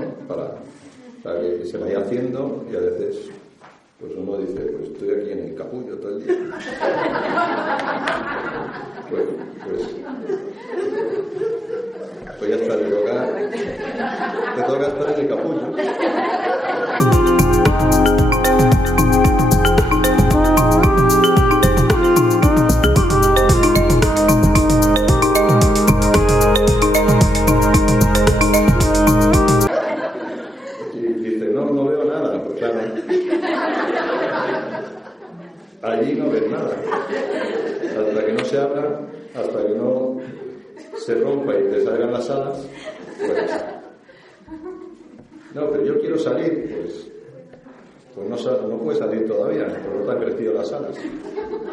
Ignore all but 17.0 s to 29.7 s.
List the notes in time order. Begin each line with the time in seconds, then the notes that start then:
Already playing: F3 C4 G4 G#4 G5
17.00 cabasa
17.12 F4, kick, cabasa
17.27 cabasa
17.39 F1 D#4, mid tom, cabasa
17.53 cabasa
17.65 F1 D#4, kick, cross-stick, cabasa
17.80 mid tom, cabasa
17.92 cabasa
18.06 G#4, cabasa
18.18 kick, mid tom, cabasa
18.32 D#4, cabasa
18.44 C5, cabasa
18.59 mid tom, cabasa
18.72 F1, kick, cabasa
18.86 cabasa
18.98 D#4, mid tom, cabasa
19.13 cabasa
19.24 D#4, kick, cabasa
19.39 mid tom, cabasa
19.52 F1, cabasa
19.65 G#4, cabasa
19.78 kick, cross-stick, mid tom, cabasa
19.91 D#4, cabasa
20.04 C5, cabasa
20.18 F1, mid tom, cabasa
20.31 D#4, kick, cabasa
20.45 cabasa
20.57 D#4, mid tom, cabasa
20.71 cabasa
20.83 D#4 G4, kick, cabasa
20.98 mid tom, cabasa
21.10 cabasa
21.24 G#4, cabasa
21.37 kick, mid tom, cabasa
21.51 D#4, cabasa
21.63 F1 C5, cabasa
21.77 mid tom, cabasa
21.90 G4, kick, cross-stick, cabasa
21.95 F4
22.04 cabasa
22.16 D#4, mid tom, cabasa
22.30 cabasa
22.42 D#4, kick, cabasa
22.57 mid tom, cabasa
22.69 A#1, cabasa
22.83 C2 G#4, cabasa
22.96 F1 G#3 D#4 G4, kick, open hi-hat, cabasa
23.03 D#4 F4
23.10 G4, mid tom, open hi-hat, cabasa
23.23 cabasa
23.36 A#4 C5, cabasa
23.49 G4, kick, mid tom, open hi-hat, cabasa
23.53 F4
23.63 D#4, open hi-hat, cabasa
23.75 F1 D#5, cabasa
23.90 mid tom, open hi-hat, cabasa
24.02 D#4, kick, cross-stick, open hi-hat, cabasa
24.17 open hi-hat, cabasa
24.28 D#4, mid tom, cabasa
24.43 F1, cabasa
24.55 D#4 F4, kick, open hi-hat, cabasa
24.70 mid tom, open hi-hat, cabasa
24.82 cabasa
24.96 C5, cabasa
25.08 G4, kick, mid tom, open hi-hat, cabasa
25.22 D#4, open hi-hat, cabasa
25.35 D#5, cabasa
25.49 mid tom, cabasa
25.61 kick, open hi-hat, cabasa
25.75 open hi-hat, cabasa
25.88 F1 D#4, mid tom, cabasa
26.02 open hi-hat, cabasa
26.14 F1 D#4 G#4, kick, cross-stick, open hi-hat, cabasa
26.29 mid tom, open hi-hat, cabasa
26.41 cabasa
26.55 C5, cabasa
26.68 kick, mid tom, open hi-hat, cabasa
26.82 D#4, open hi-hat, cabasa
26.95 D#5, cabasa
27.08 mid tom, cabasa
27.21 F1, kick, open hi-hat, cabasa
27.35 open hi-hat, cabasa
27.47 D#4, mid tom, cabasa
27.62 cabasa
27.74 D#4, kick, open hi-hat, cabasa
27.88 mid tom, open hi-hat, cabasa
28.01 F1, cabasa
28.15 C5, open hi-hat, cabasa
28.27 kick, cross-stick, mid tom, open hi-hat, cabasa
28.41 D#4, open hi-hat, cabasa
28.54 D#5, cabasa
28.68 F1, mid tom, cabasa
28.74 F4
28.79 D#4 F4, kick, open hi-hat, cabasa
28.95 open hi-hat, cabasa
29.07 D#4, mid tom, cabasa
29.21 cabasa
29.33 D#4 G4, kick, open hi-hat, cabasa
29.48 mid tom, open hi-hat, cabasa
29.60 G4, cabasa